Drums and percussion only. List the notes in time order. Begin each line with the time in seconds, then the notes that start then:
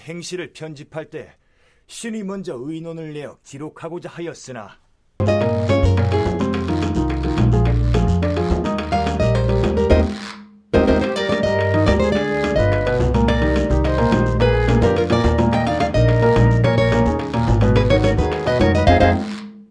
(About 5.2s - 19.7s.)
5.26 high conga, short guiro
5.40 high bongo, high conga, high timbale, long guiro
5.55 high bongo, high conga
5.68 high bongo, high conga, high timbale, low timbale, short guiro
5.83 high conga, short guiro
5.97 high bongo, high conga, high timbale, long guiro
6.11 high bongo, high conga, high timbale
6.25 high bongo, low bongo, high conga, low timbale, short guiro
6.39 high conga, high timbale, short guiro
6.53 high bongo, high conga, high timbale, long guiro
6.68 high bongo, high conga, high timbale
6.81 high bongo, high conga, high timbale, low timbale, short guiro
6.95 high bongo, short guiro
7.08 high bongo, high conga, high timbale, long guiro
7.24 high bongo, high conga, high timbale
7.37 high bongo, low bongo, high conga, high timbale, low timbale, short guiro
7.52 short guiro
7.65 high bongo, high conga, high timbale, long guiro
7.80 high bongo, high conga
7.94 high bongo, high conga, high timbale, low timbale, short guiro
8.08 high bongo, short guiro
8.22 high bongo, high conga, high timbale, long guiro
8.36 high conga, high timbale
8.50 high bongo, low bongo, high conga, low timbale, short guiro
8.64 high conga, high timbale, short guiro
8.78 high bongo, high conga, high timbale, long guiro
8.93 high bongo, high conga, high timbale
9.06 high bongo, high conga, high timbale, low timbale, short guiro
9.21 high bongo, short guiro
9.35 high bongo, high conga, high timbale, long guiro
9.48 high bongo, high conga, high timbale
9.63 high bongo, low bongo, high conga, high timbale, low timbale, short guiro
9.78 short guiro
9.90 low bongo, high conga, high timbale, long guiro
10.74 low bongo, high conga, high timbale, long guiro
10.89 low bongo, high conga, high timbale, long guiro
11.02 high bongo, high conga, high timbale, long guiro
11.17 high bongo, high conga, high timbale
11.31 high bongo, high conga, high timbale, low timbale, short guiro
11.46 high bongo, short guiro
11.59 high bongo, high conga, high timbale, long guiro
11.74 high conga, high timbale
11.88 high bongo, low bongo, high conga, high timbale, low timbale, short guiro
12.02 high conga, short guiro
12.15 high bongo, high conga, high timbale, long guiro
12.29 high bongo, high conga
12.43 high bongo, high conga, high timbale, low timbale, short guiro
12.58 high bongo, high conga, short guiro
12.72 high bongo, high conga, high timbale, long guiro
12.86 high bongo, high conga, high timbale
13.00 high bongo, low bongo, high conga, low timbale, short guiro
13.14 high conga, high timbale, short guiro
13.28 high bongo, high conga, high timbale, long guiro
13.42 high bongo, high conga, high timbale
13.56 high bongo, high conga, high timbale, low timbale, short guiro
13.70 high bongo, short guiro
13.84 high bongo, high conga, high timbale, long guiro
13.98 high bongo, high conga, high timbale
14.12 high bongo, low bongo, high conga, high timbale, low timbale, short guiro
14.26 high conga, short guiro
14.40 high bongo, high timbale, long guiro
14.54 high bongo, high conga
14.68 high bongo, high conga, high timbale, low timbale, short guiro
14.82 low bongo, high conga, short guiro
14.96 high conga, high timbale, long guiro
15.10 low bongo, high conga, high timbale
15.24 low bongo, high conga, low timbale, short guiro
15.38 low bongo, high conga, high timbale, short guiro
15.51 high bongo, high conga, high timbale, long guiro
15.66 high bongo, high conga, high timbale
15.80 high bongo, high conga, high timbale, low timbale, short guiro
15.94 high bongo, short guiro
16.08 high bongo, high conga, high timbale, long guiro
16.22 high bongo, high conga, high timbale
16.36 high bongo, low bongo, high conga, high timbale, low timbale, short guiro
16.51 short guiro
16.64 high bongo, high conga, high timbale, long guiro
16.78 high bongo
16.92 high bongo, high conga, high timbale, low timbale, short guiro
17.06 high bongo, high conga, short guiro
17.19 high bongo, high conga, high timbale, long guiro
17.34 high bongo, high conga, high timbale
17.47 high bongo, low bongo, high conga, low timbale, short guiro
17.61 high conga, high timbale, short guiro
17.76 high bongo, high conga, high timbale, long guiro
17.90 high bongo, high conga, high timbale
18.04 high bongo, high conga, high timbale, low timbale, short guiro
18.18 high bongo, short guiro
18.32 high bongo, high conga, high timbale, long guiro
18.46 high bongo, high conga, high timbale
18.60 high bongo, low bongo, high conga, high timbale, low timbale, short guiro
18.74 high conga, short guiro
18.88 low bongo, high conga, high timbale, long guiro
19.01 low bongo, high conga, high timbale, long guiro